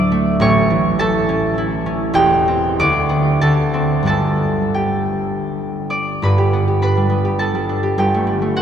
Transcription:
0.00 0.44 D2 medium
0.00 0.40 A2 medium
0.00 0.43 F#3 medium
0.00 0.11 A3 medium
0.00 0.44 D4 medium
0.00 0.99 A4 medium
0.00 0.45 D5 medium
0.00 2.81 E5 medium
0.00 0.98 A5 loud
0.00 0.44 D6 loud
0.00 0.23 E6 loud
0.12 0.98 A3 medium
0.40 2.16 A1 medium
0.40 2.17 A2 medium
0.40 2.18 C#5 medium
0.40 2.17 C#6 loud
0.70 2.17 E3 medium
0.99 2.17 A3 medium
0.99 2.18 A4 loud
0.99 2.17 A5 loud
1.29 1.85 C#4 medium
1.58 2.81 E4 medium
1.86 2.17 C#4 medium
2.13 2.80 E1 medium
2.13 2.81 E2 medium
2.13 3.43 G4 medium
2.13 3.43 G5 loud
2.48 2.82 C4 medium
2.79 3.41 D2 medium
2.79 5.89 D5 medium
2.79 5.89 D6 loud
3.09 3.43 B3 medium
3.09 3.73 D4 medium
3.41 4.11 D2 medium
3.41 4.08 A4 medium
3.41 4.06 A5 loud
3.73 4.11 C4 medium
3.73 4.05 D4 medium
4.03 6.21 G1 medium
4.03 6.22 G2 medium
4.03 6.96 G3 soft
4.03 6.52 B3 medium
4.03 6.81 D4 soft
4.07 6.26 A4 medium
4.07 6.25 A5 medium
4.74 6.37 G4 medium
4.74 7.97 G5 medium
5.90 8.02 D5 medium
5.90 8.02 D6 loud
6.22 7.97 G1 medium
6.22 7.97 G2 medium
6.22 6.82 B4 medium
6.22 6.81 B5 medium
6.38 6.67 G4 medium
6.53 7.08 B3 medium
6.68 7.24 G4 soft
6.82 7.68 D4 medium
6.82 8.01 B4 medium
6.82 8.00 B5 loud
6.97 7.54 G3 medium
7.10 7.38 B3 medium
7.25 7.82 G4 medium
7.39 8.00 B3 medium
7.39 8.62 A4 medium
7.39 8.38 A5 medium
7.55 8.26 G3 medium
7.69 8.01 D4 medium
7.83 7.98 G4 medium
7.98 8.62 G1 medium
7.98 8.62 G2 medium
7.98 8.62 G4 medium
7.98 8.62 G5 medium
8.14 8.41 A3 medium
8.27 8.62 G3 medium
8.42 8.62 A3 medium
8.56 8.62 C4 medium
8.56 8.62 F#4 medium
8.56 8.62 F#5 loud

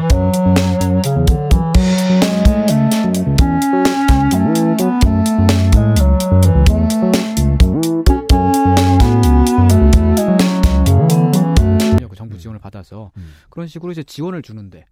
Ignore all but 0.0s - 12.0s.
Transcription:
0.00 0.13 E3 medium
0.10 0.29 F#2 medium
0.10 1.04 F#3 medium
0.10 kick medium
0.10 closed hi-hat medium
0.34 closed hi-hat medium
0.45 0.74 F#2 medium
0.56 snare medium
0.56 closed hi-hat medium
0.80 0.99 F#2 medium
0.80 closed hi-hat medium
1.04 1.29 C#3 medium
1.04 closed hi-hat medium
1.16 1.35 E2 medium
1.27 1.52 D3 medium
1.27 kick medium
1.27 closed hi-hat medium
1.51 1.61 F#2 medium
1.51 1.76 E3 medium
1.51 kick medium
1.51 closed hi-hat soft
1.74 1.93 F#2 medium
1.74 2.23 F#3 medium
1.74 kick medium
1.74 crash medium
1.98 closed hi-hat medium
2.09 2.47 F#2 medium
2.21 2.71 G#3 loud
2.21 snare loud
2.21 closed hi-hat medium
2.45 2.70 A2 medium
2.45 kick medium
2.45 closed hi-hat medium
2.68 2.87 C#2 medium
2.68 3.16 A3 medium
2.68 closed hi-hat medium
2.92 snare soft
2.92 closed hi-hat medium
3.04 3.22 F#2 medium
3.15 closed hi-hat soft
3.26 3.36 C#2 medium
3.38 3.57 E2 medium
3.38 4.36 C#4 loud
3.38 kick medium
3.38 closed hi-hat medium
3.62 closed hi-hat medium
3.73 3.92 F#3 medium
3.85 snare loud
3.85 closed hi-hat medium
4.08 4.28 C#2 medium
4.08 kick medium
4.08 snare soft
4.08 closed hi-hat medium
4.31 4.46 F#2 loud
4.31 4.83 A3 medium
4.31 closed hi-hat medium
4.45 4.72 E3 medium
4.55 closed hi-hat medium
4.79 4.89 F#3 medium
4.79 5.04 B3 medium
4.79 closed hi-hat medium
5.01 5.21 F#2 medium
5.01 kick medium
5.01 closed hi-hat medium
5.05 5.77 A3 loud
5.26 closed hi-hat medium
5.38 5.74 F#2 medium
5.49 snare loud
5.49 closed hi-hat medium
5.72 5.96 A2 medium
5.72 6.02 G#3 medium
5.72 kick medium
5.72 closed hi-hat medium
5.95 6.14 C#2 medium
5.95 closed hi-hat medium
6.00 6.47 F#3 medium
6.20 closed hi-hat medium
6.31 6.50 F#2 medium
6.43 6.68 E3 medium
6.43 closed hi-hat medium
6.55 6.64 C#2 medium
6.66 6.85 E2 loud
6.66 7.57 A3 medium
6.66 kick medium
6.66 closed hi-hat medium
6.90 closed hi-hat medium
7.02 7.21 F#3 medium
7.14 snare loud
7.14 closed hi-hat medium
7.37 7.55 C#2 medium
7.37 closed hi-hat medium
7.60 7.74 F#2 loud
7.60 kick medium
7.60 closed hi-hat medium
7.73 8.00 E3 medium
7.83 closed hi-hat medium
8.06 8.16 F#3 medium
8.06 8.19 C#4 medium
8.06 8.18 A4 medium
8.06 kick medium
8.06 closed hi-hat medium
8.29 8.48 F#2 loud
8.29 9.03 C#4 loud
8.29 8.97 A4 medium
8.29 kick medium
8.29 closed hi-hat medium
8.54 closed hi-hat medium
8.65 9.02 F#2 medium
8.77 snare loud
8.77 closed hi-hat medium
9.00 9.24 A2 loud
9.00 9.72 B3 medium
9.00 9.68 F#4 medium
9.00 kick medium
9.00 snare soft
9.00 closed hi-hat medium
9.23 9.42 C#2 loud
9.23 closed hi-hat medium
9.47 closed hi-hat medium
9.57 9.77 F#2 medium
9.69 10.19 A3 loud
9.69 10.17 F#4 medium
9.69 closed hi-hat medium
9.81 9.91 C#2 medium
9.93 10.12 E2 medium
9.93 kick loud
9.93 closed hi-hat medium
10.17 10.41 G#3 medium
10.17 10.40 E4 medium
10.17 closed hi-hat medium
10.28 10.47 F#3 medium
10.39 10.88 F#3 medium
10.39 10.87 C#4 medium
10.39 snare loud
10.39 closed hi-hat medium
10.63 10.82 C#2 medium
10.63 kick medium
10.63 snare soft
10.63 closed hi-hat medium
10.86 10.99 F#2 loud
10.86 11.11 C#3 medium
10.86 11.11 A3 medium
10.86 closed hi-hat medium
10.98 11.26 E3 medium
11.09 11.37 D3 medium
11.09 11.34 B3 medium
11.09 closed hi-hat medium
11.33 11.60 E3 medium
11.33 11.42 F#3 medium
11.33 11.57 C#4 medium
11.33 closed hi-hat medium
11.57 11.76 F#2 medium
11.57 11.98 A3 loud
11.57 11.98 F#4 medium
11.57 kick medium
11.57 closed hi-hat medium
11.80 snare soft
11.80 closed hi-hat medium
11.92 11.98 F#2 medium

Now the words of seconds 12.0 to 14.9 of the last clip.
네. 그 정부 음. 지원을 받아서. 음. 그런 식으로 이제 지원을 주는데.